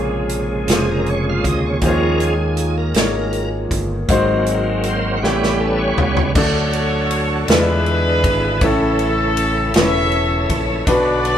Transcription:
Already playing: fingered electric bass A#1, grand piano A#2 A#3 F4 G#4 C#5, tonewheel organ C3 C#3 G#3, analog synth pad F3 G#3 A#3 F4
0.29 closed hi-hat
0.67 fingered electric bass F1, grand piano A#3 F4 G#4 C5, snare, closed hi-hat
0.71 tonewheel organ G#4
0.91 tonewheel organ A#4
1.06 tonewheel organ C#5, closed hi-hat
1.29 tonewheel organ F5
1.44 fingered electric bass D2, kick, closed hi-hat
1.49 tonewheel organ D#5
1.66 tonewheel organ C#5
1.81 fingered electric bass D#2, analog synth pad D#3 G#3, grand piano D#3 A#3 D#4 G#4 C5, tonewheel organ F3, kick, closed hi-hat
1.86 tonewheel organ G#3 C#4 A#4, grand piano C#5
2.20 tonewheel organ G#4, closed hi-hat
2.57 tonewheel organ G#4, closed hi-hat
2.78 tonewheel organ A#4
2.94 fingered electric bass G#1, grand piano A#3 D#4 G#4 C#5, snare, closed hi-hat
3.33 closed hi-hat
3.71 fingered electric bass G1, kick, closed hi-hat
4.08 fingered electric bass G#1, grand piano G#2 G#3 D#4 F#4 C5, tonewheel organ F#3 A#3 C4, analog synth pad F#3 G#3 C4, kick, closed hi-hat
4.46 closed hi-hat
4.83 closed hi-hat
4.89 tonewheel organ C5
5.17 tonewheel organ F#4
5.22 fingered electric bass A1, grand piano A2 A3 E4 G4 C#5, analog synth pad E3 G3 A3 C#4, tonewheel organ G3 B3 C#4 G4, snare
5.43 snare
5.60 tonewheel organ A4
5.79 tonewheel organ C#5
5.97 fingered electric bass C#2, floor tom
6.17 floor tom
6.35 fingered electric bass D2, tonewheel organ D3 F#3 A3 F#4 A4, grand piano D3 D4 F#4 A4, horn section F#4 A4 C#5, kick, crash
6.73 ride
7.11 ride
7.46 fingered electric bass E2, tonewheel organ D3 E3 B3 G#4 E5, grand piano E3 G#3 D4 E4 F4 B4, horn section D4 B4, snare, ride
7.50 horn section G#4
7.86 ride
8.24 fingered electric bass G#1, kick, ride
8.61 fingered electric bass A1, grand piano A2 C#4 E4 A4, tonewheel organ C#3 E3 A3 A4, horn section C#4 E4 A4, kick, ride
8.99 ride
9.37 ride
9.74 fingered electric bass E1, grand piano C#4 E4 B4, horn section A4 C#5 E5, snare, ride
10.12 ride
10.50 fingered electric bass A#1, kick, ride
10.85 fingered electric bass B1, grand piano B2 D4 F#4 B4, tonewheel organ D3 F#3 B3 F#4 B4, horn section F#4 B4 D5, kick, ride, tambourine
11.25 ride

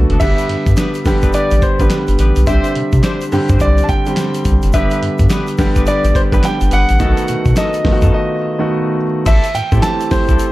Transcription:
Already playing: grand piano D3 A3 B3 F#4
0.10 analog synth bass F#1, horn section B3 D4 F#4 A4, closed hi-hat, floor tom
0.20 analog synth bass G1, grand piano D3 G3 B3 G4 E5, horn section B3 D4 G4 B4, kick, closed hi-hat, crash, shaker
0.38 closed hi-hat, shaker
0.49 analog synth bass G2, closed hi-hat
0.66 analog synth bass G2, kick, closed hi-hat, shaker
0.77 horn section B3 D4 G4 B4, snare, clap, closed hi-hat, shaker
0.94 closed hi-hat, shaker
1.05 analog synth bass G1, grand piano D3 G3 B3 G4, kick, snare, open hi-hat, shaker
1.22 analog synth bass G1, horn section B3 D4 G4 B4, kick, closed hi-hat, shaker
1.33 horn section B3 D4 G4 B4, grand piano D5, closed hi-hat, shaker
1.51 analog synth bass A1, closed hi-hat, shaker
1.62 grand piano C5, kick, closed hi-hat, shaker
1.79 analog synth bass A1, grand piano D3 G3 B3 G4 B4, horn section B3 D4 G4 B4, kick, closed hi-hat, shaker
1.90 snare, clap, closed hi-hat, shaker
2.08 analog synth bass G1, closed hi-hat, shaker
2.19 analog synth bass A1, horn section B3 D4 G4 B4, closed hi-hat, shaker
2.36 analog synth bass B1, closed hi-hat, shaker
2.47 analog synth bass C2, grand piano D3 G3 C4 G4 E5, horn section C4 D4 G4 C5, kick, closed hi-hat, shaker
2.64 closed hi-hat, shaker
2.75 analog synth bass C3, closed hi-hat
2.92 analog synth bass C3, kick, closed hi-hat, shaker
3.03 horn section C4 D4 G4 C5, snare, clap, closed hi-hat, shaker
3.21 closed hi-hat, shaker
3.32 analog synth bass G2, grand piano D3 G3 C4 G4, open hi-hat, shaker
3.49 analog synth bass G2, horn section C4 D4 G4 C5, kick, closed hi-hat, shaker
3.60 analog synth bass C2, grand piano D5, kick, closed hi-hat, shaker
3.78 closed hi-hat, shaker
3.84 grand piano A5
3.88 grand piano G5, kick, closed hi-hat, shaker
4.06 grand piano D3 G3 C4 G4, closed hi-hat, shaker
4.17 snare, clap, closed hi-hat, shaker
4.34 closed hi-hat, shaker
4.45 analog synth bass C2, kick, closed hi-hat, shaker
4.62 analog synth bass F#1, closed hi-hat, shaker
4.73 analog synth bass G1, grand piano D3 G3 B3 G4 E5, horn section B3 D4 G4 B4, kick, closed hi-hat, shaker
4.90 closed hi-hat, shaker
5.03 analog synth bass G2, closed hi-hat
5.18 analog synth bass G2, kick, closed hi-hat, shaker
5.29 horn section B3 D4 G4 B4, snare, clap, closed hi-hat, shaker
5.47 closed hi-hat, shaker
5.58 analog synth bass G1, grand piano D3 G3 B3 G4, kick, snare, open hi-hat, shaker
5.75 analog synth bass G1, horn section B3 D4 G4 B4, kick, closed hi-hat, shaker
5.86 horn section B3 D4 G4 B4, grand piano D5, closed hi-hat, shaker
6.04 analog synth bass A1, closed hi-hat, shaker
6.15 grand piano C5, kick, closed hi-hat, shaker
6.32 analog synth bass A1, grand piano D3 G3 B3 G4 B4, horn section B3 D4 G4 B4, kick, closed hi-hat, shaker
6.43 grand piano G5, snare, clap, closed hi-hat, shaker
6.61 analog synth bass G1, closed hi-hat, shaker
6.71 analog synth bass G1, horn section B3 D4 G4 B4, grand piano F#5, closed hi-hat, shaker
6.89 analog synth bass A1, closed hi-hat, shaker
6.99 analog synth bass B1, grand piano D#3 A3 B3 F#4, horn section B3 D#4 F#4 A4, kick, closed hi-hat, shaker
7.17 closed hi-hat, shaker
7.28 analog synth bass B2, closed hi-hat, shaker
7.45 analog synth bass B2, kick, closed hi-hat, shaker
7.56 horn section B3 D#4 F#4 A4, grand piano D#5, snare, clap, closed hi-hat, shaker
7.73 closed hi-hat, shaker
7.84 analog synth bass F#2, grand piano D#3 A3 B3 F4, kick, snare, open hi-hat
7.92 grand piano F#4
8.02 analog synth bass F#2, horn section B3 D#4 F#4 A4, kick, closed hi-hat, shaker
8.14 grand piano D#5
8.59 grand piano D#3 A3 B3 F#4
9.26 analog synth bass A1, horn section C4 E4 G4 A4, grand piano E5, kick, closed hi-hat, crash, shaker
9.44 closed hi-hat, shaker
9.55 analog synth bass A2, grand piano G5, closed hi-hat, shaker
9.72 analog synth bass A2, grand piano E3 A3 C4 G4, horn section C4 E4 G4 A4, kick, closed hi-hat, shaker
9.83 grand piano A5, snare, clap, closed hi-hat, shaker
10.00 closed hi-hat, shaker
10.11 analog synth bass B1, grand piano E3 A3 C4 G4 C5, kick, snare, open hi-hat, shaker
10.28 analog synth bass B1, horn section C4 E4 G4 A4, kick, closed hi-hat, shaker
10.39 closed hi-hat, shaker

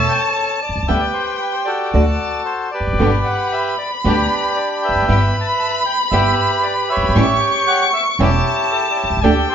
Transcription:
Already playing: bandoneon A4 C#5 E5, violin A5
0.09 bandoneon G5
0.35 bandoneon C#5
0.62 bandoneon D5
0.69 upright bass B1
0.76 upright bass C2
0.83 upright bass C#2
0.88 upright bass D2, nylon-string guitar D3 G3 B3 G4, bandoneon G4 B4 E5, violin G5
1.00 bandoneon D5
1.13 bandoneon C5
1.39 bandoneon B4
1.52 bandoneon C5
1.65 bandoneon F#4 A4 D5
1.94 upright bass D2, nylon-string guitar D3 A3 D4 F#4, violin A5
2.45 bandoneon C5
2.71 bandoneon G4 B4 D5
2.80 upright bass E1
2.87 upright bass F1
2.93 upright bass F#1
2.99 upright bass G1, nylon-string guitar B2 D3 G3 B3 G4, string section B3 D4 G4, violin B5
3.24 bandoneon F#5
3.52 bandoneon E5
3.78 bandoneon D5
4.04 upright bass D2, nylon-string guitar B2 D3 G3 B3 G4, string section B3 D4 G4, bandoneon D4 G4 B4
4.56 bandoneon D5
4.82 bandoneon B4 E5 G5
4.89 upright bass E1
4.96 upright bass F1
5.02 upright bass F#1
5.08 upright bass G1, nylon-string guitar G3 B3 E4, string section B3 E4 G4, violin B5
5.33 bandoneon B5
5.41 bandoneon A5
5.46 bandoneon B5
5.60 bandoneon A5
5.86 bandoneon G5
6.11 upright bass G1, nylon-string guitar G3 B3 E4, string section B3 E4 G4, bandoneon G4 B4 E5
6.63 bandoneon D5
6.89 bandoneon G4 C#5 E5
6.97 upright bass F#1
7.03 upright bass G1
7.09 upright bass G#1
7.15 upright bass A1, nylon-string guitar E3 G3 C#4 E4, string section A3 C#4 G4, violin C#6
7.40 bandoneon G5
7.67 bandoneon F#5
7.93 bandoneon E5
8.19 upright bass E1, nylon-string guitar E3 G3 C#4 E4, string section A3 C#4 G4, bandoneon E4 G4 C#5, violin A5
8.71 bandoneon A4
8.91 bandoneon D5
8.96 bandoneon C#5
9.04 upright bass B1
9.10 upright bass C2
9.17 upright bass C#2
9.23 upright bass D2, nylon-string guitar D3 A3 D4 G4, string section A3 D4 G4, bandoneon G4 A4 D5, violin G5
9.49 bandoneon G4 A4 C5

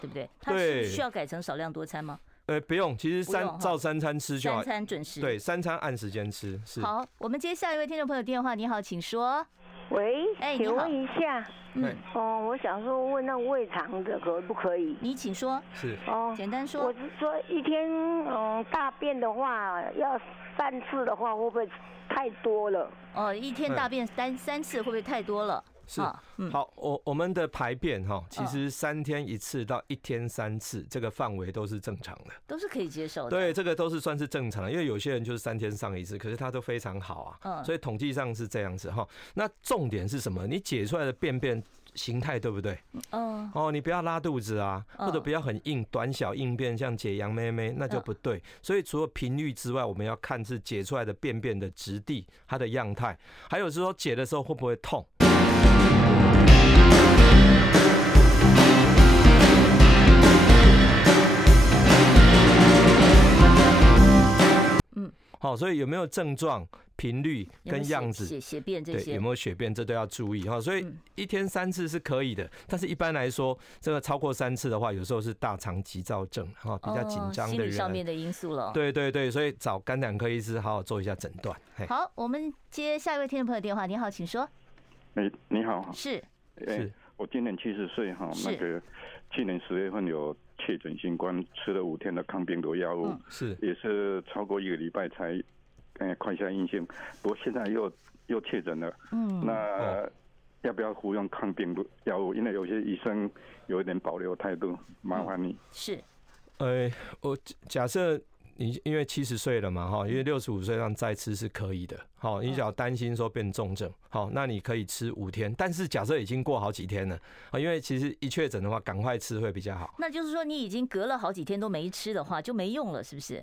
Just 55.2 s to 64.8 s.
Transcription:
Already playing: tonewheel organ D4 F4 A#4 D5
55.20 fingered electric bass F2, overdriven electric guitar A#2 F3 A#3, snare, open hi-hat
55.49 fingered electric bass F2, open hi-hat
55.63 fingered electric bass G2, kick, snare
55.78 snare
55.90 fingered electric bass G2, high tom
55.98 high tom
56.06 fingered electric bass G2, mid tom
56.20 mid tom
56.33 fingered electric bass G2, floor tom
56.40 floor tom
56.47 fingered electric bass C2, overdriven electric guitar C3 G3 C4, kick, crash
56.74 fingered electric bass F2, overdriven electric guitar F3 C4 F4, tonewheel organ C4 F4 C5 F5, kick
56.90 snare, open hi-hat
57.17 fingered electric bass A#1, overdriven electric guitar A#2 F3 A#3, tonewheel organ F4 G#4 C#5 F5, kick, crash
57.29 fingered electric bass C2, overdriven electric guitar C3 G3, tonewheel organ E4 G4 C5 E5, kick
57.73 snare, open hi-hat
58.15 kick, open hi-hat
58.41 fingered electric bass C2, overdriven electric guitar C3 G3
58.55 fingered electric bass C3, overdriven electric guitar C4 G4 C5, snare, open hi-hat
58.83 fingered electric bass C2, overdriven electric guitar C3 G3
58.96 fingered electric bass F2, overdriven electric guitar F3 C4 F4, kick, open hi-hat
59.24 fingered electric bass D#2, overdriven electric guitar D#3 A#3 D#4, kick
59.39 fingered electric bass C2, overdriven electric guitar C3 G3 C4, snare, open hi-hat
59.65 fingered electric bass C2, overdriven electric guitar C3 G3
59.80 fingered electric bass C2, overdriven electric guitar C3 G3 C4, kick, crash
60.06 fingered electric bass F2, overdriven electric guitar F3 C4 F4, tonewheel organ C4 F4 C5 F5, kick
60.22 snare, open hi-hat
60.47 fingered electric bass A#1, overdriven electric guitar A#2 F3 A#3, tonewheel organ E4 G4 C5 E5, kick, crash
60.62 fingered electric bass C2, overdriven electric guitar C3 G3, kick
61.05 snare, open hi-hat
61.47 kick, open hi-hat
61.73 fingered electric bass C2, overdriven electric guitar C3 G3
61.86 fingered electric bass C3, overdriven electric guitar C4 G4 C5, snare, open hi-hat
62.14 fingered electric bass A#1, overdriven electric guitar A#2 F3 A#3, tonewheel organ A#3 F4 A#4 F5, kick, crash
62.32 snare
62.46 snare
62.59 snare
62.67 snare
62.73 snare
62.86 snare
62.98 fingered electric bass C2, overdriven electric guitar C3 G3 C4, snare
63.08 overdriven electric guitar C3 G3, tonewheel organ C#4, snare
63.12 fingered electric bass C2, overdriven electric guitar C4, tonewheel organ D4, kick, open hi-hat
63.28 tonewheel organ E4
63.39 fingered electric bass F2, overdriven electric guitar F3 C4 F4, tonewheel organ F3 C4 F4, kick
63.43 tonewheel organ D4
63.55 tonewheel organ C4, snare, open hi-hat
63.81 fingered electric bass A#1, overdriven electric guitar A#2 F3 A#3, tonewheel organ G3 C4 E4, kick
63.95 fingered electric bass C2, overdriven electric guitar C3 G3, kick, open hi-hat
64.38 snare, open hi-hat

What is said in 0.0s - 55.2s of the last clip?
对不对？他是需要改成少量多餐吗？呃，不用，其实三照三餐吃就好，三餐准时。对，三餐按时间吃。是。好，我们接下一位听众朋友电话。你好，请说。喂，哎，请问一下，嗯，哦，我想说问那胃肠的可不可以？你请说。是。哦，简单说。我是说一天，嗯，大便的话要三次的话，会不会太多了？哦，一天大便三三次会不会太多了？是，好，我我们的排便哈，其实三天一次到一天三次，这个范围都是正常的，都是可以接受的。对，这个都是算是正常的，因为有些人就是三天上一次，可是他都非常好啊。嗯，所以统计上是这样子哈。那重点是什么？你解出来的便便形态对不对？嗯。哦，你不要拉肚子啊，或者不要很硬、短小硬便，像解羊妹妹，那就不对。所以除了频率之外，我们要看是解出来的便便的质地、它的样态，还有是说解的时候会不会痛。